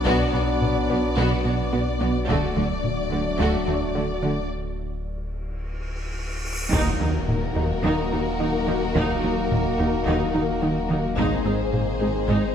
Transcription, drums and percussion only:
0, 0, Header, 1, 2, 480
1, 0, Start_track
1, 0, Tempo, 555556
1, 54, Time_signature, 4, 2, 24, 8
1, 10841, End_track
2, 0, Start_track
2, 0, Title_t, "Taiko and cinematic ensemble drums"
2, 50, Note_on_c, 9, 41, 93
2, 137, Note_off_c, 9, 41, 0
2, 529, Note_on_c, 9, 45, 66
2, 615, Note_off_c, 9, 45, 0
2, 1972, Note_on_c, 9, 41, 94
2, 2058, Note_off_c, 9, 41, 0
2, 2453, Note_on_c, 9, 45, 68
2, 2539, Note_off_c, 9, 45, 0
2, 5813, Note_on_c, 9, 41, 107
2, 5899, Note_off_c, 9, 41, 0
2, 6293, Note_on_c, 9, 45, 73
2, 6379, Note_off_c, 9, 45, 0
2, 7735, Note_on_c, 9, 41, 108
2, 7822, Note_off_c, 9, 41, 0
2, 8218, Note_on_c, 9, 45, 75
2, 8305, Note_off_c, 9, 45, 0
2, 9654, Note_on_c, 9, 41, 97
2, 9740, Note_off_c, 9, 41, 0
2, 10135, Note_on_c, 9, 45, 68
2, 10221, Note_off_c, 9, 45, 0
2, 10841, End_track
0, 0, End_of_file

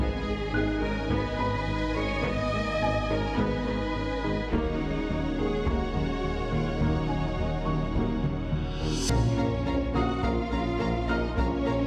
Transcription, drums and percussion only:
0, 0, Header, 1, 2, 480
1, 0, Start_track
1, 0, Tempo, 571429
1, 1886, Time_signature, 4, 2, 24, 8
1, 9967, End_track
2, 0, Start_track
2, 0, Title_t, "Taiko and cinematic ensemble drums"
2, 921, Note_on_c, 9, 41, 70
2, 1005, Note_off_c, 9, 41, 0
2, 1881, Note_on_c, 9, 41, 86
2, 1965, Note_off_c, 9, 41, 0
2, 2840, Note_on_c, 9, 41, 77
2, 2924, Note_off_c, 9, 41, 0
2, 3803, Note_on_c, 9, 41, 89
2, 3887, Note_off_c, 9, 41, 0
2, 4762, Note_on_c, 9, 41, 78
2, 4846, Note_off_c, 9, 41, 0
2, 5720, Note_on_c, 9, 41, 84
2, 5804, Note_off_c, 9, 41, 0
2, 6678, Note_on_c, 9, 41, 75
2, 6762, Note_off_c, 9, 41, 0
2, 6915, Note_on_c, 9, 47, 78
2, 6999, Note_off_c, 9, 47, 0
2, 7157, Note_on_c, 9, 47, 71
2, 7241, Note_off_c, 9, 47, 0
2, 7398, Note_on_c, 9, 43, 75
2, 7482, Note_off_c, 9, 43, 0
2, 7640, Note_on_c, 9, 41, 99
2, 7724, Note_off_c, 9, 41, 0
2, 8362, Note_on_c, 9, 47, 44
2, 8446, Note_off_c, 9, 47, 0
2, 8597, Note_on_c, 9, 41, 80
2, 8681, Note_off_c, 9, 41, 0
2, 9557, Note_on_c, 9, 41, 93
2, 9641, Note_off_c, 9, 41, 0
2, 9967, End_track
0, 0, End_of_file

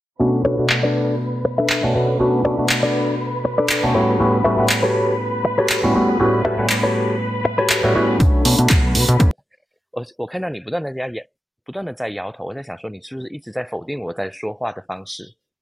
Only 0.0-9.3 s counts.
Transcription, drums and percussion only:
0, 0, Header, 1, 2, 480
1, 0, Start_track
1, 0, Key_signature, 2, "minor"
1, 0, Tempo, 500000
1, 193, Time_signature, 4, 2, 24, 8
1, 8940, End_track
2, 0, Start_track
2, 0, Title_t, "Drums"
2, 669, Note_on_c, 9, 39, 111
2, 765, Note_off_c, 9, 39, 0
2, 1629, Note_on_c, 9, 39, 110
2, 1725, Note_off_c, 9, 39, 0
2, 2587, Note_on_c, 9, 39, 113
2, 2683, Note_off_c, 9, 39, 0
2, 3547, Note_on_c, 9, 39, 112
2, 3643, Note_off_c, 9, 39, 0
2, 4507, Note_on_c, 9, 39, 109
2, 4603, Note_off_c, 9, 39, 0
2, 5467, Note_on_c, 9, 39, 111
2, 5563, Note_off_c, 9, 39, 0
2, 6428, Note_on_c, 9, 39, 107
2, 6524, Note_off_c, 9, 39, 0
2, 7389, Note_on_c, 9, 39, 107
2, 7485, Note_off_c, 9, 39, 0
2, 7873, Note_on_c, 9, 36, 110
2, 7873, Note_on_c, 9, 42, 67
2, 7969, Note_off_c, 9, 36, 0
2, 7969, Note_off_c, 9, 42, 0
2, 7997, Note_on_c, 9, 54, 31
2, 8093, Note_off_c, 9, 54, 0
2, 8113, Note_on_c, 9, 46, 98
2, 8209, Note_off_c, 9, 46, 0
2, 8242, Note_on_c, 9, 42, 53
2, 8338, Note_off_c, 9, 42, 0
2, 8348, Note_on_c, 9, 39, 115
2, 8353, Note_on_c, 9, 36, 114
2, 8353, Note_on_c, 9, 42, 64
2, 8444, Note_off_c, 9, 39, 0
2, 8449, Note_off_c, 9, 36, 0
2, 8449, Note_off_c, 9, 42, 0
2, 8592, Note_on_c, 9, 46, 93
2, 8688, Note_off_c, 9, 46, 0
2, 8723, Note_on_c, 9, 42, 51
2, 8819, Note_off_c, 9, 42, 0
2, 8832, Note_on_c, 9, 36, 111
2, 8832, Note_on_c, 9, 42, 64
2, 8928, Note_off_c, 9, 36, 0
2, 8928, Note_off_c, 9, 42, 0
2, 8940, End_track
0, 0, End_of_file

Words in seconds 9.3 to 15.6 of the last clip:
嗯、我我看到你不断的在摇，不断的在摇头，我在想说你是不是一直在否定我在说话的方式？